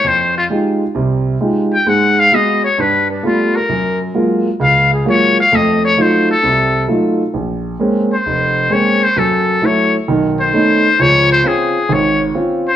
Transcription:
0.04 F2 C5
0.37 F4
0.50 G#3 D#4 F4 G4
0.95 C2 C3
1.40 G#3 D#4 F4 G4
1.74 G5
1.87 G#2 G#3 F#5
2.19 F5
2.32 G#3 B3 F#4 D#5
2.64 C#5
2.78 G2 B4
3.10 D4
3.23 G3 A3 B3 F4
3.56 A#4
3.69 F#2
4.14 F#3 G#3 A#3 F4
4.60 C#2 F5
4.94 G#4
5.05 F#3 G#3 A#3 F4 C#5
5.40 F5
5.52 F2 A3 D#5
5.85 C#5
5.97 F#3 A3 D#4 F4
6.02 C5
6.31 A4
6.43 C2 C3
6.88 F#3 A3 D#4 F4
7.34 A#1
7.80 G#3 A#3 C4 C#4
8.13 C5
8.26 F1
8.70 G#3 A#3 C4 C#4 C#5
9.04 C5
9.16 F#2 F#3 A4
9.62 F#3 A3 E4 C#5
10.08 B1 D#3
10.40 C5
10.53 A3 B3 C#4 D#4
10.99 C#2 F3 C#5
11.32 C5
11.44 C4 C#4 F4 G#4
11.89 G#1 C#5
12.35 C4 C#4 F4
12.68 C5

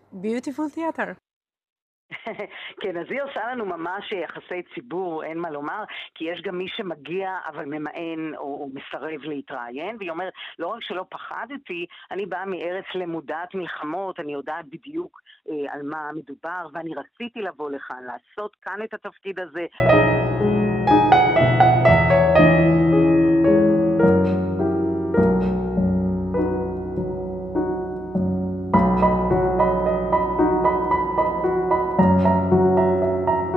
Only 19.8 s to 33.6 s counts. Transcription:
Already playing: B1 B2 B4 C#5 D#5 E5
19.86 D#5 E5
19.92 D#4 G#4
20.41 G#3
20.87 D#4 G#4 G#5
21.12 F#5
21.36 B2 E5
21.60 F#5
21.85 E2 E5
22.10 C#5
22.35 E3 D#5
22.92 C#4 G#4
23.44 G#3 C#5
23.99 F#2 A#4
24.59 E4 G4
25.14 B1 A#4
25.77 F#2
26.34 D#4 B4
26.38 F#4
26.97 F#3
27.55 D#4 F#4
28.15 F#2
28.74 B1 B5
29.02 D#5 B5
29.30 F#3 F#4
29.59 D#5 B5
29.86 D#5
30.12 D#5 B5
30.39 D#4 F#4
30.64 D#5 B5
30.91 B5
31.18 D#5 B5
31.44 F#4
31.71 D#5 B5
31.99 F#2 A#5
32.25 E5 A#5
32.51 F#3 F#4
32.77 E5 A#5
33.02 E5
33.27 E5 A#5

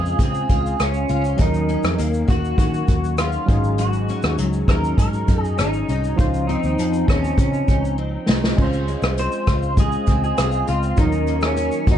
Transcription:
Already playing: F2 C#3 G#3 C4 C#4 F4 G#4 C5
0.06 shaker
0.19 C#3 C4, kick, closed hi-hat, shaker
0.23 G#4
0.34 shaker
0.49 C#2 F4, kick, closed hi-hat, shaker
0.66 shaker
0.80 C#2 C#4, cross-stick, closed hi-hat, shaker
0.94 shaker
1.09 C#2 F4, closed hi-hat, shaker
1.24 shaker
1.36 D#2 D#3 F#3 C#4 D#4, kick, closed hi-hat, shaker
1.41 D#4 A#4
1.54 shaker
1.69 C#4, closed hi-hat, shaker
1.83 F2, cross-stick, shaker
1.98 D#2 A#3, closed hi-hat, shaker
2.14 shaker
2.28 D#2 F#4, kick, closed hi-hat, shaker
2.45 shaker
2.58 D#3 C#4 F#4, kick, closed hi-hat, shaker
2.74 shaker
2.88 D#2, kick, closed hi-hat, shaker
3.04 shaker
3.18 C#4 F4, cross-stick, closed hi-hat, shaker
3.32 shaker
3.46 G#1 G#2 F#3 C#4 D#4, kick, closed hi-hat, shaker
3.51 G#4
3.64 shaker
3.78 G#2 F#4, closed hi-hat, shaker
3.93 shaker
4.09 C#4, closed hi-hat, shaker
4.22 D#2, cross-stick, shaker
4.38 C#2 F#3, closed hi-hat, shaker
4.53 shaker
4.68 D#2 D#4 A#4, kick, cross-stick, closed hi-hat, shaker
4.84 shaker
4.98 G#2 C#4 A#4, kick, closed hi-hat, shaker
5.13 shaker
5.28 F#2 D#4, kick, closed hi-hat, shaker
5.41 G#4, shaker
5.58 G#1 C#4 D#4, cross-stick, closed hi-hat, shaker
5.73 shaker
5.89 C2 D#4, closed hi-hat, shaker
6.04 shaker
6.16 C#2 F3 C#4 D#4 F4, kick, closed hi-hat, shaker
6.21 C5
6.34 shaker
6.47 C4 D#4, closed hi-hat, shaker
6.63 D#2, shaker
6.79 F2 F3, closed hi-hat, shaker
6.93 shaker
7.08 D#2 C#4 D#4, kick, cross-stick, closed hi-hat, shaker
7.24 shaker
7.38 C#3 C#4, kick, closed hi-hat, shaker
7.53 shaker
7.68 C#2 D#4, kick, closed hi-hat, shaker
7.85 shaker
7.98 C4
8.29 C2 D#4, snare
8.44 snare
8.56 C#2 G#3 C#4 F4, kick, crash
8.62 C5
8.73 shaker
8.88 G#3, closed hi-hat, shaker
9.02 C2, cross-stick, shaker
9.18 C4 C5, closed hi-hat, shaker
9.32 shaker
9.47 C#2 F4, kick, cross-stick, closed hi-hat, shaker
9.63 shaker
9.77 G#3 G#4, kick, closed hi-hat, shaker
9.92 shaker
10.07 C#2 C4, kick, closed hi-hat, shaker
10.24 G#4, shaker
10.38 C2 F4, cross-stick, closed hi-hat, shaker
10.52 shaker
10.67 C#2 C4 F4, closed hi-hat, shaker
10.83 shaker
10.96 D#2 D#3 F3 C#4 D#4, kick, closed hi-hat, shaker
11.01 F#3 A#4
11.12 shaker
11.27 A#3, closed hi-hat, shaker
11.41 cross-stick, shaker
11.46 C#4
11.56 C#4, closed hi-hat, shaker
11.72 shaker
11.87 D#2 F#4, kick, closed hi-hat, shaker
11.91 D#4

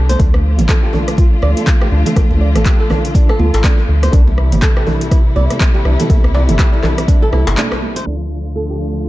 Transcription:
Already playing: C2 C3 E3 G3 D4
0.09 C5, closed hi-hat, muted conga
0.19 D2 D3 F3 A3 D4 F4, kick, closed hi-hat, high conga, djembe bass
0.34 cross-stick, muted conga
0.58 A1, closed hi-hat, high conga, low conga
0.69 A4, kick, cross-stick, clap, closed hi-hat
0.83 G4
0.93 D4, muted conga, djembe tone, high conga, low conga, djembe bass
1.08 cross-stick, closed hi-hat
1.17 F4, kick, closed hi-hat, muted conga, djembe tone
1.42 D2 D5, cross-stick, muted conga
1.56 A4, closed hi-hat, high conga
1.66 kick, clap, closed hi-hat, high conga
1.81 G4, cross-stick, muted conga
1.92 D2 D4
2.06 A4, closed hi-hat, muted conga, high conga, low conga
2.16 kick, cross-stick, closed hi-hat, high conga, djembe tone, djembe bass
2.31 D2, muted conga
2.41 D5
2.55 A1 A4, cross-stick, closed hi-hat, high conga, low conga
2.66 G4, kick, clap, closed hi-hat
2.80 A4
2.90 D4, cross-stick, muted conga, high conga, djembe bass, low conga
3.05 closed hi-hat
3.14 D4, kick, closed hi-hat, muted conga
3.29 A4, cross-stick
3.39 D2 F4, muted conga, high conga
3.54 A1 A4, closed hi-hat, djembe slap
3.64 D4, kick, cross-stick, clap, closed hi-hat, high conga
3.78 muted conga, djembe tone
3.88 D2
4.03 C5, cross-stick, closed hi-hat, muted conga
4.12 C2 C3 E3 G3 D4 E4, kick, closed hi-hat, high conga, djembe bass
4.27 muted conga
4.38 cross-stick
4.52 G1, closed hi-hat, high conga, low conga
4.62 A4, kick, clap, closed hi-hat, muted conga
4.77 G4, cross-stick
4.87 D4, muted conga, high conga, djembe tone, djembe bass, low conga
5.01 closed hi-hat
5.11 E4, kick, cross-stick, closed hi-hat, muted conga, djembe tone
5.36 C2 D5, muted conga
5.50 A4, cross-stick, closed hi-hat, high conga
5.61 kick, clap, closed hi-hat, high conga
5.74 G4, muted conga
5.85 C2 D4, cross-stick
6.00 A4, closed hi-hat, muted conga, high conga, low conga
6.10 kick, closed hi-hat, djembe tone, high conga, djembe bass
6.24 C2, cross-stick, muted conga
6.34 D5, djembe slap
6.49 G1 A4, closed hi-hat, high conga, low conga
6.59 G4, kick, cross-stick, clap, closed hi-hat, djembe slap, muted conga
6.73 A4
6.83 D4, clap, muted conga, djembe tone, high conga, djembe bass, low conga
6.98 cross-stick, closed hi-hat
7.08 D4, kick, closed hi-hat, muted conga
7.22 A4
7.33 C2 E4, cross-stick, muted conga, high conga
7.47 G1 A4, closed hi-hat, djembe slap
7.57 D4, clap, closed hi-hat, high conga
7.71 cross-stick, muted conga, djembe tone
7.82 high conga
7.96 C5, closed hi-hat, muted conga
8.06 D2 D3 F3 A3 D4 F4
8.56 A4
8.70 G4
8.80 D4
9.05 F4

